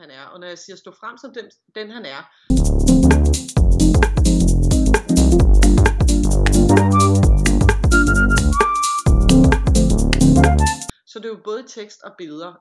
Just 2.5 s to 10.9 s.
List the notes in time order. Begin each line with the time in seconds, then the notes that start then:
2.56 D1, closed hi-hat, shaker
2.65 shaker
2.80 shaker
2.87 D3 F3 A3 C4, open hi-hat, shaker
3.03 D2 D3 F3 A3 C4, closed hi-hat, shaker
3.11 cross-stick, shaker
3.25 closed hi-hat, shaker
3.34 open hi-hat, shaker
3.48 closed hi-hat, shaker
3.57 F1, kick, shaker
3.71 shaker
3.80 F3 G#3 C4 D#4, open hi-hat, shaker
3.94 F2, kick, closed hi-hat, shaker
4.02 cross-stick, shaker
4.17 kick, shaker
4.25 F3 G#3 C4 D#4, open hi-hat, shaker
4.40 F1, closed hi-hat, shaker
4.48 shaker
4.63 shaker
4.71 F3 G#3 C4 D#4, kick, open hi-hat, shaker
4.86 G#1, closed hi-hat, shaker
4.94 cross-stick, shaker
5.09 F3 G#3 C4 D#4, closed hi-hat, shaker
5.17 C2 F3 G#3 C4 D#4, open hi-hat, shaker
5.31 D#1 F3 G#3 C4 F4, closed hi-hat, shaker
5.39 G1, kick, shaker
5.54 shaker
5.62 G3 A#3 D4 F4, finger snap, open hi-hat, shaker
5.78 G2, kick, closed hi-hat, shaker
5.85 cross-stick, shaker
6.00 kick, shaker
6.08 G3 A#3 D4 F4, open hi-hat, shaker
6.23 G1, closed hi-hat, shaker
6.31 shaker
6.46 finger snap, shaker
6.53 G3 A#3 D4 F4, open hi-hat, shaker
6.69 G2 G3 A#3 D4 F4 A#5, closed hi-hat, shaker
6.77 A#5, cross-stick, shaker
6.91 D6, closed hi-hat, shaker
7.00 open hi-hat, shaker
7.15 closed hi-hat, shaker
7.23 G1, kick, shaker
7.38 shaker
7.46 G3 A#3 D4 F4, finger snap, open hi-hat, shaker
7.61 G2, kick, closed hi-hat, shaker
7.69 cross-stick, shaker
7.84 kick, shaker
7.91 G3 A#3 D4 F4 F6, open hi-hat, shaker
8.06 G1 F6, closed hi-hat, shaker
8.15 F6, shaker
8.30 F6, shaker
8.37 D2, finger snap, kick, open hi-hat, shaker
8.52 D6, closed hi-hat, shaker
8.60 cross-stick, shaker
8.75 closed hi-hat, shaker
8.83 open hi-hat, shaker
8.98 closed hi-hat, shaker
9.06 D1, kick, shaker
9.21 shaker
9.29 D3 F3 A3 C4, finger snap, open hi-hat, shaker
9.44 D2, kick, closed hi-hat, shaker
9.52 cross-stick, shaker
9.67 kick, shaker
9.75 D3 F3 A3 C4, open hi-hat, shaker
9.90 D1, closed hi-hat, shaker
9.98 shaker
10.13 finger snap, shaker
10.21 D3 F3 A3 C4, open hi-hat, shaker
10.36 D2 D3 F3 A3 C4 F5, closed hi-hat, shaker
10.44 F5, cross-stick, shaker
10.59 A5, closed hi-hat, shaker
10.67 open hi-hat, shaker
10.82 closed hi-hat, shaker